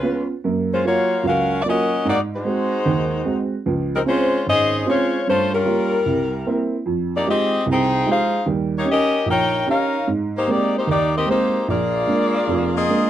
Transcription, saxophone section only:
0.00 0.28 G#3 medium
0.00 0.28 C#4 medium
0.00 0.28 F4 medium
0.00 0.28 B4 medium
0.74 0.85 G#3 medium
0.74 0.85 C#4 medium
0.74 0.85 F4 medium
0.74 0.85 C5 medium
0.87 1.23 A#3 medium
0.87 1.23 F4 medium
0.87 1.23 F#4 medium
0.87 1.23 C#5 medium
1.27 1.62 C#4 medium
1.27 1.62 F#4 medium
1.27 1.61 A#4 medium
1.27 1.61 F5 loud
1.63 1.66 D5 medium
1.69 2.07 C#4 medium
1.69 2.07 F#4 medium
1.69 2.07 A#4 medium
1.69 2.07 D#5 medium
2.09 2.20 A#3 medium
2.09 2.20 D#4 medium
2.09 2.20 F#4 medium
2.09 2.21 D5 loud
2.36 3.50 G#3 medium
2.36 3.50 D#4 medium
2.36 3.50 F#4 medium
2.36 3.50 C5 medium
3.96 4.01 G3 medium
3.96 4.01 C4 medium
3.96 4.01 D#4 medium
3.96 4.01 A#4 medium
4.08 4.44 G#3 medium
4.08 4.44 C#4 medium
4.08 4.44 F4 medium
4.08 4.45 C5 medium
4.50 4.85 C#4 medium
4.50 4.85 G#4 medium
4.50 4.85 C5 medium
4.50 4.85 D#5 loud
4.90 5.25 G#3 medium
4.90 5.25 F4 medium
4.90 5.25 C5 medium
4.90 5.25 C#5 medium
5.29 5.52 A3 medium
5.29 5.52 C#4 medium
5.29 5.52 F4 medium
5.29 5.52 C5 loud
5.54 6.70 G3 medium
5.54 6.03 C#4 medium
5.54 6.03 F4 medium
5.54 6.70 A#4 medium
7.16 7.28 A#3 medium
7.16 7.27 D#4 medium
7.16 7.27 G4 medium
7.16 7.27 D5 medium
7.31 7.66 C4 medium
7.31 7.66 G4 medium
7.31 7.66 G#4 medium
7.31 7.66 D#5 medium
7.72 8.09 D#4 medium
7.72 8.10 G#4 medium
7.72 8.10 C5 medium
7.72 8.09 G5 loud
8.11 8.47 D#4 medium
8.11 8.46 G#4 medium
8.11 8.46 C5 medium
8.11 8.46 F5 loud
8.78 8.89 A#3 medium
8.78 8.89 D#4 medium
8.78 8.89 G4 medium
8.78 8.89 C#5 medium
8.91 9.27 C#4 medium
8.91 9.27 G4 medium
8.91 9.27 A#4 medium
8.91 9.27 D#5 medium
9.31 9.66 D#4 medium
9.31 9.66 A#4 medium
9.31 9.66 C#5 medium
9.31 9.66 G5 loud
9.71 10.09 D#4 medium
9.71 10.09 A#4 medium
9.71 10.09 C#5 medium
9.71 10.09 F5 loud
10.38 10.48 A#3 medium
10.38 10.48 D#4 medium
10.38 10.48 G4 medium
10.38 10.49 C5 medium
10.51 10.76 A#3 medium
10.51 10.76 D#4 medium
10.51 10.76 G4 medium
10.51 10.76 D5 loud
10.77 10.89 A#3 medium
10.77 10.89 D#4 medium
10.77 10.89 G4 medium
10.77 10.88 C5 medium
10.91 11.14 A#3 medium
10.91 11.14 D#4 medium
10.91 11.14 G4 medium
10.91 11.14 D5 medium
11.17 11.28 C4 medium
11.17 11.28 G4 medium
11.17 11.28 A#4 medium
11.17 11.28 D#5 medium
11.31 11.67 A#3 medium
11.31 11.67 D#4 medium
11.31 11.67 G4 medium
11.31 11.67 C5 medium
11.70 12.76 A#3 medium
11.70 12.76 F4 medium
11.70 12.75 G#4 medium
11.70 12.89 D5 medium
12.76 13.10 A#3 medium
12.76 13.10 F4 medium
12.76 13.10 G#4 medium
12.76 13.10 D#5 loud

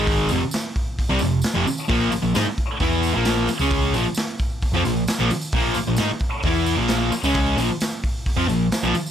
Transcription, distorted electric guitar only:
0.00 0.29 G#2 medium
0.00 0.29 D#3 medium
0.00 0.30 G#3 medium
0.31 0.41 F2 medium
0.31 0.41 C3 loud
1.09 1.20 C3 loud
1.09 1.20 G3 medium
1.20 1.39 F2 medium
1.20 1.39 C3 medium
1.54 1.65 F2 medium
1.54 1.65 C3 loud
1.67 muted distorted electric guitar stroke medium
1.88 2.10 A#2 medium
1.88 2.11 F3 medium
1.88 2.12 A#3 loud
2.12 muted distorted electric guitar stroke medium
2.22 2.34 A#2 medium
2.22 2.34 F3 medium
2.34 2.45 G#3 medium
2.34 2.45 D#4 loud
2.45 muted distorted electric guitar stroke medium
2.81 3.14 E3 medium
2.81 3.14 B3 loud
2.81 3.15 E4 loud
3.14 3.48 A#2 medium
3.14 3.48 F3 medium
3.14 3.48 A#3 loud
3.49 muted distorted electric guitar stroke medium
3.60 3.93 C#3 medium
3.60 3.93 G#3 medium
3.60 3.94 C#4 loud
3.95 4.05 A#2 medium
3.95 4.05 F3 loud
4.74 4.84 F3 medium
4.74 4.85 C4 loud
4.85 5.03 A#2 medium
4.85 5.03 F3 medium
5.19 5.30 A#2 medium
5.19 5.30 F3 loud
5.32 muted distorted electric guitar stroke medium
5.54 5.75 A#2 medium
5.54 5.76 F3 medium
5.54 5.77 A#3 loud
5.76 muted distorted electric guitar stroke medium
5.87 5.99 A#2 medium
5.87 5.98 F3 medium
5.98 6.09 G#3 medium
5.98 6.09 D#4 loud
6.10 muted distorted electric guitar stroke medium
6.45 6.76 E3 medium
6.45 6.77 B3 loud
6.45 6.78 E4 loud
6.77 7.11 A#2 medium
6.77 7.11 F3 loud
6.77 7.12 A#3 medium
7.12 muted distorted electric guitar stroke medium
7.24 7.56 C#3 medium
7.24 7.58 G#3 medium
7.24 7.58 C#4 loud
7.57 7.68 A#2 medium
7.57 7.69 F3 loud
8.37 8.47 F3 loud
8.37 8.48 C4 loud
8.48 8.67 A#2 medium
8.48 8.67 F3 medium
8.83 8.94 A#2 medium
8.83 8.95 F3 loud
8.95 muted distorted electric guitar stroke medium

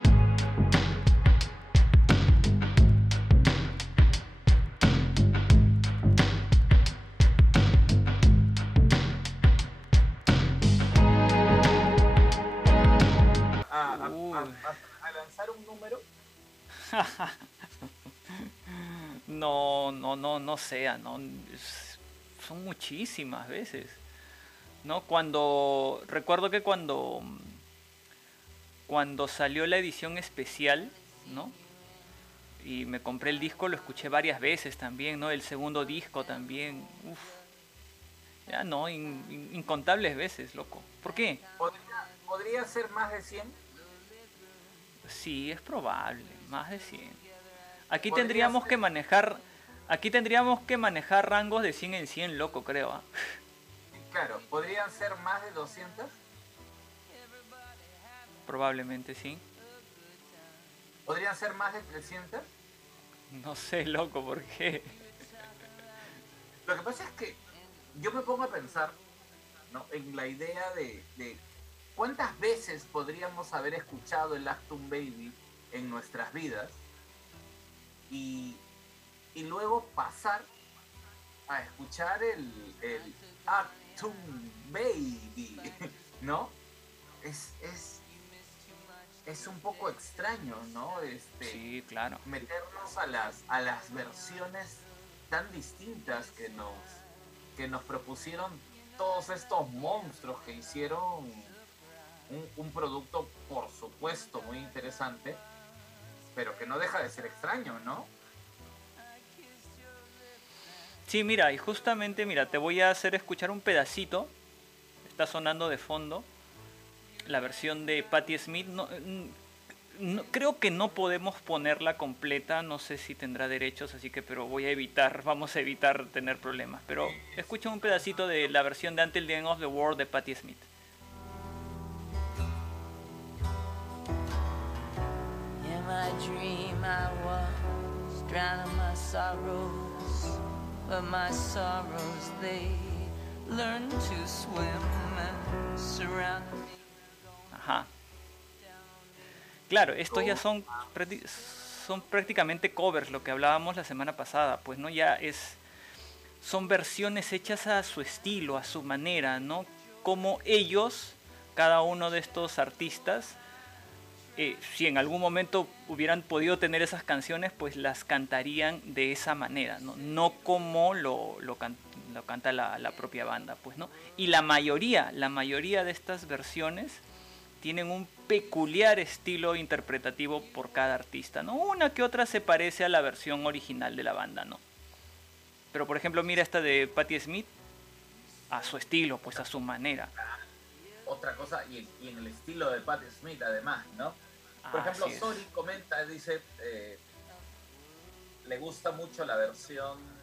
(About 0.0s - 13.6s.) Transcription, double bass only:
0.05 0.49 G#1 medium
0.58 2.06 F#1 medium
2.10 2.38 F#1 loud
2.44 2.72 G1 medium
2.78 3.22 G#1 loud
3.31 4.78 F1 medium
4.83 5.11 F1 medium
5.17 5.45 G1 medium
5.50 5.95 G#1 loud
6.04 7.51 G1 medium
7.55 7.84 G1 loud
7.89 8.18 G1 medium
8.23 8.67 G#1 loud
8.76 10.24 F1 medium
10.28 10.56 F1 medium
10.62 10.91 G1 medium
10.96 11.40 G#1 loud
11.49 12.97 F#1 medium
13.01 13.29 F#1 medium
13.35 13.62 G1 medium

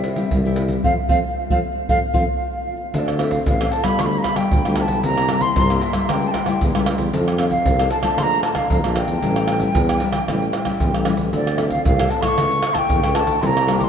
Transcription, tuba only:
0.00 0.24 C2 medium
0.32 0.76 C2 medium
0.84 0.94 F2 medium
1.09 1.20 F2 medium
1.50 1.60 F2 medium
1.89 1.99 F2 medium
2.14 2.25 F2 medium
2.94 3.39 D2 medium
3.47 3.69 A1 medium
3.99 4.21 D2 medium
4.52 4.63 D2 medium
4.65 4.87 D2 medium
4.89 5.01 B1 medium
5.04 5.49 C2 medium
5.57 5.79 C2 loud
6.09 6.31 C#2 medium
6.61 6.76 E2 medium
6.75 6.97 C#2 medium
6.98 7.10 E2 medium
7.13 7.58 F2 loud
7.66 7.88 C2 loud
8.18 8.41 A#1 medium
8.70 8.86 F2 medium
8.84 9.06 A#1 medium
9.07 9.20 E2 medium
9.23 9.68 A1 loud
9.75 9.98 E2 loud
10.28 10.50 A1 medium
10.81 10.96 E2 medium
10.94 11.16 A1 medium
11.17 11.30 A1 medium
11.33 11.77 D2 medium
11.85 12.08 C2 loud
12.38 12.60 C#2 medium
12.90 13.05 E2 medium
13.04 13.26 C#2 loud
13.27 13.39 D2 medium
13.42 13.87 C2 loud

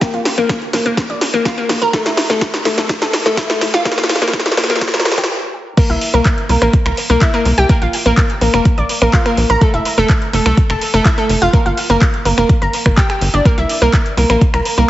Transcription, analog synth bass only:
0.14 0.21 A#1 medium
0.38 0.45 A#1 medium
0.73 0.81 A#1 medium
0.86 0.93 F1 medium
1.10 1.17 A#1 medium
1.34 1.41 A#1 medium
1.69 1.77 A#1 loud
1.82 1.89 A#1 medium
2.06 2.13 F1 medium
2.30 2.37 F1 medium
2.65 2.73 F1 medium
2.78 2.85 C2 medium
3.02 3.09 F1 medium
3.26 3.33 F1 medium
3.61 3.69 F1 loud
3.74 3.81 F1 medium
3.98 4.05 G1 medium
4.22 4.29 G1 medium
4.57 4.65 G1 medium
4.70 4.77 F1 medium
4.94 5.01 G1 medium
5.18 5.25 G2 medium
5.90 5.97 C2 medium
6.14 6.21 C2 medium
6.49 6.57 C2 medium
6.62 6.69 A#1 medium
6.86 6.93 C2 medium
7.10 7.17 C2 medium
7.45 7.53 C2 loud
7.58 7.65 C2 medium
7.82 7.89 A#1 medium
8.06 8.13 A#1 medium
8.41 8.49 A#1 medium
8.54 8.61 F1 medium
8.78 8.85 A#1 medium
9.02 9.09 A#1 medium
9.37 9.45 A#1 medium
9.50 9.57 A#1 medium
9.74 9.81 F1 medium
9.98 10.05 F1 medium
10.33 10.41 F1 medium
10.46 10.53 C2 medium
10.70 10.77 F1 medium
10.94 11.01 F1 medium
11.29 11.37 F1 loud
11.42 11.49 F1 medium
11.66 11.73 G1 medium
11.90 11.97 G1 medium
12.25 12.33 G1 medium
12.38 12.45 F1 medium
12.62 12.69 G1 medium
12.86 12.93 G1 medium
13.21 13.29 G1 loud
13.34 13.41 G1 medium
13.58 13.65 C2 medium
13.82 13.89 C2 medium
14.17 14.25 C2 medium
14.30 14.37 A#1 medium
14.54 14.61 C2 medium
14.78 14.85 C2 medium

